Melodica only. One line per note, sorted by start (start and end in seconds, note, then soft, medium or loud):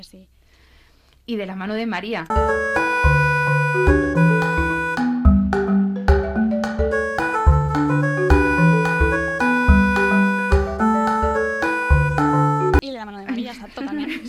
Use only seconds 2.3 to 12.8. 2.30 2.50 A4 loud
2.48 2.77 C#5 medium
2.75 3.90 B4 loud
3.88 4.13 C#5 medium
4.16 4.94 B4 loud
6.92 7.17 C#5 medium
7.19 7.34 B4 medium
7.33 7.50 A4 medium
7.51 7.68 A4 medium
7.69 7.90 A4 medium
7.89 8.01 B4 medium
8.02 8.28 C#5 medium
8.30 9.15 B4 loud
9.12 9.38 C#5 medium
9.40 10.54 B4 medium
10.50 10.77 G4 medium
10.79 11.36 A4 loud
11.35 11.63 C#5 medium
11.62 12.09 B4 loud
12.10 12.17 B4 medium
12.18 12.69 A4 loud
12.74 12.79 B4 loud